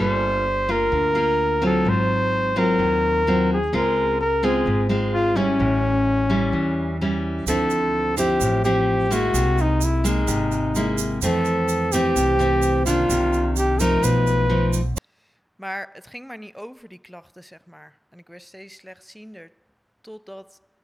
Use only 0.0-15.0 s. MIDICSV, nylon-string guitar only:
0, 0, Header, 1, 2, 480
1, 0, Start_track
1, 0, Tempo, 468384
1, 1897, Time_signature, 4, 2, 24, 8
1, 15355, End_track
2, 0, Start_track
2, 0, Title_t, "Nylon-string guitar"
2, 0, Program_c, 0, 24
2, 0, Note_on_c, 0, 55, 52
2, 0, Note_on_c, 0, 58, 54
2, 0, Note_on_c, 0, 65, 49
2, 0, Note_on_c, 0, 69, 49
2, 455, Note_off_c, 0, 58, 0
2, 458, Note_off_c, 0, 65, 0
2, 460, Note_off_c, 0, 69, 0
2, 702, Note_on_c, 0, 58, 53
2, 706, Note_on_c, 0, 65, 61
2, 915, Note_off_c, 0, 55, 0
2, 943, Note_on_c, 0, 50, 46
2, 1141, Note_off_c, 0, 58, 0
2, 1142, Note_off_c, 0, 65, 0
2, 1178, Note_on_c, 0, 58, 59
2, 1182, Note_on_c, 0, 65, 55
2, 1619, Note_off_c, 0, 58, 0
2, 1620, Note_off_c, 0, 65, 0
2, 1657, Note_on_c, 0, 54, 57
2, 1661, Note_on_c, 0, 60, 53
2, 1666, Note_on_c, 0, 65, 59
2, 1876, Note_off_c, 0, 50, 0
2, 1910, Note_on_c, 0, 44, 51
2, 2578, Note_off_c, 0, 54, 0
2, 2580, Note_off_c, 0, 60, 0
2, 2583, Note_off_c, 0, 65, 0
2, 2622, Note_on_c, 0, 54, 56
2, 2626, Note_on_c, 0, 60, 51
2, 2629, Note_on_c, 0, 65, 69
2, 2839, Note_off_c, 0, 44, 0
2, 2859, Note_on_c, 0, 51, 49
2, 3301, Note_off_c, 0, 54, 0
2, 3302, Note_off_c, 0, 60, 0
2, 3304, Note_off_c, 0, 65, 0
2, 3353, Note_on_c, 0, 54, 53
2, 3361, Note_on_c, 0, 60, 54
2, 3361, Note_on_c, 0, 65, 60
2, 3654, Note_off_c, 0, 54, 0
2, 3657, Note_off_c, 0, 65, 0
2, 3658, Note_off_c, 0, 60, 0
2, 3794, Note_off_c, 0, 51, 0
2, 3822, Note_on_c, 0, 49, 54
2, 3825, Note_on_c, 0, 56, 54
2, 3827, Note_on_c, 0, 60, 49
2, 3832, Note_on_c, 0, 65, 58
2, 4297, Note_off_c, 0, 56, 0
2, 4299, Note_off_c, 0, 60, 0
2, 4301, Note_off_c, 0, 65, 0
2, 4538, Note_on_c, 0, 56, 57
2, 4542, Note_on_c, 0, 60, 60
2, 4546, Note_on_c, 0, 65, 61
2, 4755, Note_off_c, 0, 49, 0
2, 4786, Note_on_c, 0, 44, 51
2, 4979, Note_off_c, 0, 56, 0
2, 4980, Note_off_c, 0, 60, 0
2, 4983, Note_off_c, 0, 65, 0
2, 5015, Note_on_c, 0, 56, 54
2, 5021, Note_on_c, 0, 60, 56
2, 5026, Note_on_c, 0, 65, 58
2, 5457, Note_off_c, 0, 56, 0
2, 5461, Note_off_c, 0, 60, 0
2, 5461, Note_off_c, 0, 65, 0
2, 5488, Note_on_c, 0, 55, 52
2, 5496, Note_on_c, 0, 61, 59
2, 5504, Note_on_c, 0, 64, 62
2, 5717, Note_off_c, 0, 44, 0
2, 5737, Note_on_c, 0, 45, 53
2, 6414, Note_off_c, 0, 55, 0
2, 6418, Note_off_c, 0, 61, 0
2, 6422, Note_off_c, 0, 64, 0
2, 6452, Note_on_c, 0, 55, 58
2, 6456, Note_on_c, 0, 61, 51
2, 6463, Note_on_c, 0, 64, 64
2, 6673, Note_off_c, 0, 45, 0
2, 6695, Note_on_c, 0, 52, 50
2, 7136, Note_off_c, 0, 55, 0
2, 7138, Note_off_c, 0, 61, 0
2, 7141, Note_off_c, 0, 64, 0
2, 7188, Note_on_c, 0, 55, 51
2, 7189, Note_on_c, 0, 61, 45
2, 7196, Note_on_c, 0, 64, 55
2, 7624, Note_off_c, 0, 55, 0
2, 7624, Note_off_c, 0, 61, 0
2, 7628, Note_off_c, 0, 64, 0
2, 7632, Note_off_c, 0, 52, 0
2, 7662, Note_on_c, 0, 50, 54
2, 7664, Note_on_c, 0, 53, 46
2, 7664, Note_on_c, 0, 60, 52
2, 7667, Note_on_c, 0, 64, 62
2, 8340, Note_off_c, 0, 53, 0
2, 8343, Note_off_c, 0, 60, 0
2, 8343, Note_off_c, 0, 64, 0
2, 8373, Note_on_c, 0, 53, 57
2, 8382, Note_on_c, 0, 60, 53
2, 8384, Note_on_c, 0, 64, 59
2, 8596, Note_off_c, 0, 50, 0
2, 8628, Note_on_c, 0, 45, 49
2, 8816, Note_off_c, 0, 53, 0
2, 8821, Note_off_c, 0, 60, 0
2, 8822, Note_off_c, 0, 64, 0
2, 8865, Note_on_c, 0, 53, 54
2, 8868, Note_on_c, 0, 60, 56
2, 8869, Note_on_c, 0, 64, 59
2, 9303, Note_off_c, 0, 53, 0
2, 9304, Note_off_c, 0, 60, 0
2, 9304, Note_off_c, 0, 64, 0
2, 9330, Note_on_c, 0, 56, 53
2, 9335, Note_on_c, 0, 58, 59
2, 9338, Note_on_c, 0, 64, 57
2, 9559, Note_off_c, 0, 45, 0
2, 9578, Note_on_c, 0, 48, 51
2, 10255, Note_off_c, 0, 56, 0
2, 10258, Note_off_c, 0, 58, 0
2, 10259, Note_off_c, 0, 64, 0
2, 10289, Note_on_c, 0, 56, 58
2, 10295, Note_on_c, 0, 58, 63
2, 10514, Note_off_c, 0, 48, 0
2, 10528, Note_on_c, 0, 48, 52
2, 10975, Note_off_c, 0, 56, 0
2, 10978, Note_off_c, 0, 58, 0
2, 11024, Note_on_c, 0, 56, 50
2, 11028, Note_on_c, 0, 58, 55
2, 11033, Note_on_c, 0, 64, 53
2, 11464, Note_off_c, 0, 56, 0
2, 11464, Note_off_c, 0, 58, 0
2, 11465, Note_off_c, 0, 64, 0
2, 11469, Note_off_c, 0, 48, 0
2, 11503, Note_on_c, 0, 41, 52
2, 11510, Note_on_c, 0, 52, 50
2, 11513, Note_on_c, 0, 57, 51
2, 11517, Note_on_c, 0, 60, 60
2, 12186, Note_off_c, 0, 52, 0
2, 12187, Note_off_c, 0, 57, 0
2, 12189, Note_off_c, 0, 60, 0
2, 12229, Note_on_c, 0, 52, 60
2, 12236, Note_on_c, 0, 57, 52
2, 12236, Note_on_c, 0, 60, 63
2, 12436, Note_off_c, 0, 41, 0
2, 12461, Note_on_c, 0, 48, 51
2, 12666, Note_off_c, 0, 52, 0
2, 12668, Note_off_c, 0, 57, 0
2, 12669, Note_off_c, 0, 60, 0
2, 12696, Note_on_c, 0, 52, 57
2, 12701, Note_on_c, 0, 57, 53
2, 12708, Note_on_c, 0, 60, 63
2, 13139, Note_off_c, 0, 52, 0
2, 13142, Note_off_c, 0, 57, 0
2, 13144, Note_off_c, 0, 60, 0
2, 13179, Note_on_c, 0, 51, 57
2, 13187, Note_on_c, 0, 58, 52
2, 13195, Note_on_c, 0, 62, 66
2, 13396, Note_off_c, 0, 48, 0
2, 13429, Note_on_c, 0, 48, 53
2, 14100, Note_off_c, 0, 51, 0
2, 14104, Note_off_c, 0, 58, 0
2, 14109, Note_off_c, 0, 62, 0
2, 14142, Note_on_c, 0, 53, 57
2, 14151, Note_on_c, 0, 57, 61
2, 14151, Note_on_c, 0, 63, 62
2, 14359, Note_off_c, 0, 48, 0
2, 14376, Note_on_c, 0, 47, 48
2, 14823, Note_off_c, 0, 53, 0
2, 14824, Note_off_c, 0, 63, 0
2, 14826, Note_off_c, 0, 57, 0
2, 14854, Note_on_c, 0, 53, 54
2, 14859, Note_on_c, 0, 57, 49
2, 14867, Note_on_c, 0, 63, 53
2, 15166, Note_off_c, 0, 53, 0
2, 15168, Note_off_c, 0, 57, 0
2, 15172, Note_off_c, 0, 63, 0
2, 15313, Note_off_c, 0, 47, 0
2, 15355, End_track
0, 0, End_of_file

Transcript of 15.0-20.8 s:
Maar het ging maar niet over die klachten, zeg maar. En ik werd steeds slechtziender. Totdat.